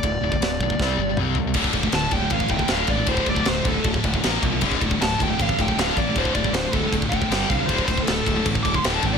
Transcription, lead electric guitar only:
\new Staff \with { instrumentName = "Lead electric guitar" } { \time 4/4 \key d \minor \tempo 4 = 157 d''2. r4 | r4 a''8 g''8 f''8 g''8 f''8 d''8 | c''8 d''8 c''8 a'8 r2 | r4 a''8 g''8 f''8 g''8 f''8 d''8 |
c''8 d''8 c''8 a'8 r8 g''4 f''8 | c''8 c''8 a'4 r8 d'''16 c'''16 g''16 a''16 g''16 d''16 | }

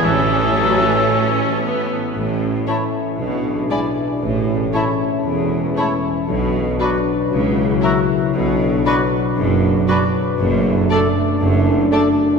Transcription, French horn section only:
\new Staff \with { instrumentName = "French horn section" } { \time 4/4 \key a \major \tempo 4 = 117 << { r1 | cis'2 d'2 | cis'1 | d'2 e'2 |
d'1 | \key d \mixolydian d'1 | } \\ { r1 | e1~ | e1 | fis1~ |
fis1 | a1 | } >> }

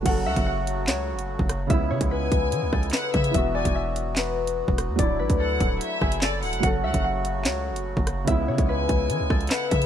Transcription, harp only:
\new Staff \with { instrumentName = "Harp" } { \time 4/4 \key fis \minor \tempo 4 = 146 fis''8 e''8 fis''4 cis''2 | e''8 cis''8 b'4. a'8 b'8 r8 | e''8 d''8 e''4 b'2 | d''8 b'8 a'4. gis'8 a'4 |
fis''8 e''8 fis''4 cis''2 | e''8 cis''8 b'4. a'8 b'8 r8 | }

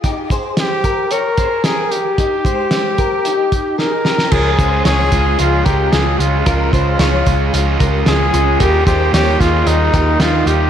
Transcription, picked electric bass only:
\new Staff \with { instrumentName = "Picked electric bass" } { \clef bass \time 4/4 \key des \lydian \tempo 4 = 112 r1 | r1 | des,8 des,8 des,8 des,8 des,8 des,8 des,8 des,8 | des,8 des,8 des,8 des,8 des,8 des,8 des,8 des,8 |
ees,8 ees,8 ees,8 ees,8 ees,8 ees,8 ees,8 ees,8 | }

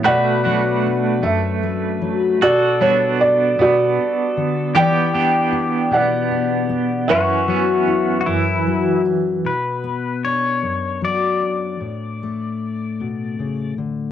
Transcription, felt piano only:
\new Staff \with { instrumentName = "Felt piano" } { \time 6/8 \key b \minor \tempo 4. = 51 << { fis''4. e''4 r8 | d''8 cis''8 d''8 d''4. | g''4. fis''4. | e''2 r4 |
r2. | r2. | } \\ { d''4. r4. | fis'4. fis'4. | d''4. d''4. | b'4. r4. |
r2. | r2. | } >> }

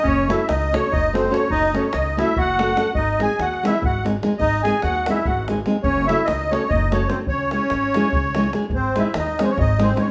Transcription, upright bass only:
\new Staff \with { instrumentName = "Upright bass" } { \clef bass \time 7/8 \key gis \phrygian \tempo 4 = 145 fis,,4 cis,4 fis,,4. | fis,,4 cis,4 fis,,4. | gis,,4 dis,4 gis,,4. | gis,,4 dis,4 gis,,4. |
fis,,4 cis,4 fis,,4. | cis,4 gis,,4 cis,4. | gis,,4 dis,4 gis,,4. | }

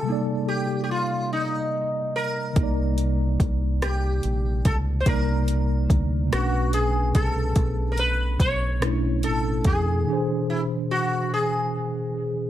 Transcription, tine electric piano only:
\new Staff \with { instrumentName = "Tine electric piano" } { \time 6/8 \key c \major \tempo 4. = 48 <c g bes ees' d''>2. | <c g bes ees' d''>2. | <c g bes ees' d''>4. <b, a cis' d' b'>4.~ | <b, a cis' d' b'>4. <b, a cis' d' e'>4. |
<b, e d' gis' c''>2. | }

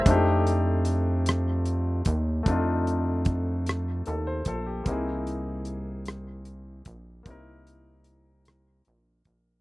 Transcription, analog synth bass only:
\new Staff \with { instrumentName = "Analog synth bass" } { \clef bass \time 6/8 \key f \mixolydian \tempo 4. = 50 f,2~ f,8 ees,8 | f,2 ees,8 bes,,8 | c,2~ c,8 bes,,8 | c,2 bes,,8 bes,,8 | }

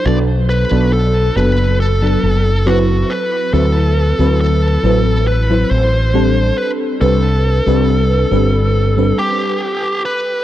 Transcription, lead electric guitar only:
\new Staff \with { instrumentName = "Lead electric guitar" } { \time 4/4 \key a \dorian \tempo 4 = 69 d''8 b'8 a'8 b'8 a'4 fis'8 b'8 | a'4 a'4 b'8 c''4 b'8 | a'2~ a'8 g'4 b'8 | }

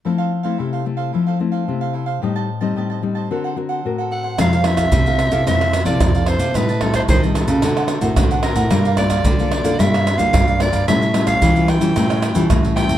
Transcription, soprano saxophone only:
\new Staff \with { instrumentName = "Soprano saxophone" } { \time 4/4 \key f \major \tempo 4 = 111 r1 | r2. r8 fis''8 | f''8 e''4. e''8. d''8. c''8 | b'8 a'16 c''16 c''8 a'4. r8 bes'8~ |
bes'8 d''4. e''8. f''8. d''8 | e''8. f''8. g''4. r8 g''8 | }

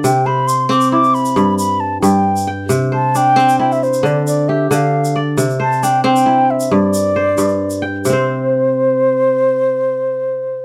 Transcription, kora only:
<<
  \new Staff \with { instrumentName = "Kora" } { \time 12/8 \key c \major \tempo 4. = 90 d''8 c''4 c'8 e'4. r2 g''8~ | g''8 c''8 d'8 c'8 e'4. r8 g'4. d''8~ | d''8 c''8 d'8 c'8 e'4. r8 c''4. g''8~ | g''8 r1 r4. | }
  \new Staff \with { instrumentName = "Kora" } { \clef bass \time 12/8 \key c \major c4 r8 c'4 r8 g,4 r8 g,4 r8 | c4 r8 c'4 r8 d4 r8 d4 r8 | c4 r8 c'4 r8 g,4 r8 g,4 r8 | <c c' c''>1. | }
>>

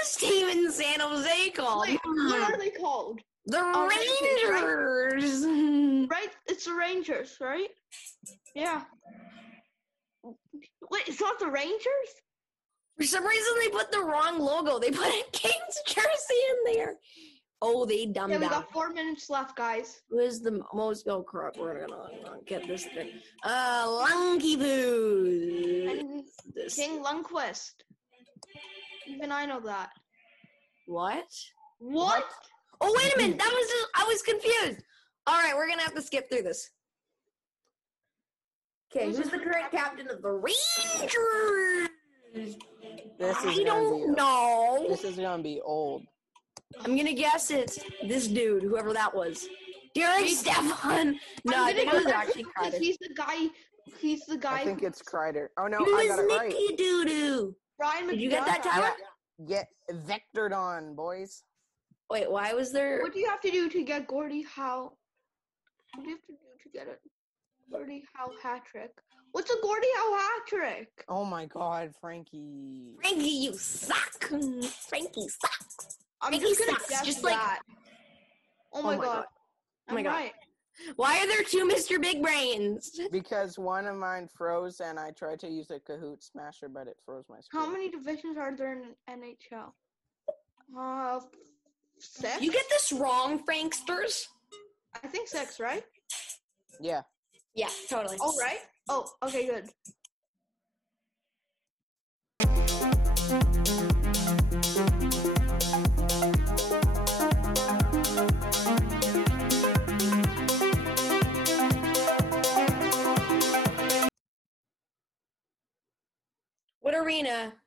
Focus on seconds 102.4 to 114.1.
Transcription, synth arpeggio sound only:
\new Staff \with { instrumentName = "Synth arpeggio sound" } { \time 4/4 \key f \minor \tempo 4 = 123 f'16 f'16 c''16 aes'16 f'16 f'16 c''16 f'16 f''16 f'16 c''16 aes''16 f''16 ees'16 c''16 f''16 | f'16 f'16 c''16 aes'16 f'16 f'16 c''16 f'16 f''16 f'16 c''16 aes''16 f''16 ees'16 c''16 f''16 | f'16 f'16 c''16 aes'16 f'16 f'16 c''16 f'16 f''16 f'16 c''16 aes''16 f''16 ees'16 c''16 f''16 | f'16 f'16 c''16 aes'16 f'16 f'16 c''16 f'16 f''16 f'16 c'16 c''16 c''16 f'16 g'16 c''16 |
e'16 e'16 c''16 g'16 e'16 e'16 c''16 e'16 e''16 e'16 c''16 g''16 e''16 e'16 c''16 e''16 | e'16 e'16 c''16 g'16 e'16 e'16 c''16 e'16 e''16 e'16 c''16 g''16 e''16 e'16 c''16 e''16 | }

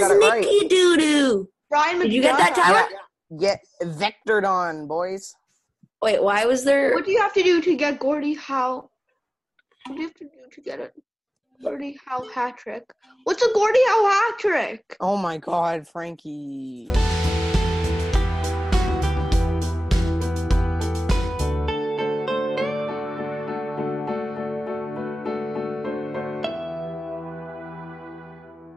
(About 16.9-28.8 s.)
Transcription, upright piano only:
<<
  \new Staff \with { instrumentName = "Upright piano" } { \time 4/4 \key e \minor \tempo 4 = 101 <b e' g' b'>8 <b e' g' b'>8 <b e' g' b'>8 <b e' g' b'>8 <b e' g' b'>8 <b e' g' b'>8 <b e' g' b'>8 <b e' g' b'>8 | <b e' g' b'>8 <b e' g' b'>8 <b e' g' b'>8 <b e' g' b'>8 <b e' g' b'>8 <b e' g' a'>8 <b e' g' b'>8 <a d' fis' a'>8~ | <a d' fis' a'>8 <a d' fis' c''>8 <a d' fis' a'>8 <a d' fis' a'>8 <a d' fis' a'>8 <a d' fis' a'>8 <a d' fis' a'>8 <a d' fis' a'>8 | <a d' fis' a'>8 <a d' fis' a'>8 <a d' fis' a'>8 <a d' fis' b'>8 <a d' fis' a'>8 <a d' fis' a'>8 <a d' fis' c''>8 <a d' fis' c''>8 |
<b e' g' b'>1 | }
  \new Staff \with { instrumentName = "Upright piano" } { \clef bass \time 4/4 \key e \minor e4. r2 r8 | e4. r2 d8~ | d4 r2 r8 d8~ | d4 r2. |
e,1 | }
>>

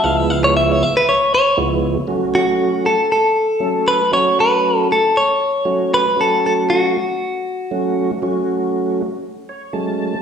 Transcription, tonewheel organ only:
\new Staff \with { instrumentName = "Tonewheel organ" } { \time 4/4 \key fis \minor \tempo 4 = 117 <cis, eis gis b e'>4. r4. <cis, eis gis b e'>4 | <fis a cis' fis'>4. r4. <fis a cis' a'>4 | <fis a cis' fis'>4. r4. <fis a cis' fis'>4 | <fis a cis' fis'>4. r4. <fis a cis' fis'>4 |
<fis a cis' fis'>4. r4 cis''8 <fis gis a cis' a''>4 | }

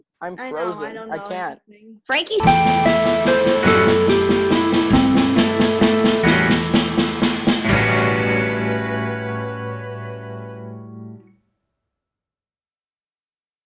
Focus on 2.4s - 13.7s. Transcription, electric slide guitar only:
\new Staff \with { instrumentName = "Electric slide guitar" } { \time 12/8 \key a \mixolydian \tempo 4. = 40 g''8 e''8 c''8 a'8 g'8 e'8 c'8 a8 a8 r4. | r1. | }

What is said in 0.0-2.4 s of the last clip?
I'm I know. frozen. I don't I, can't. anything. Frankie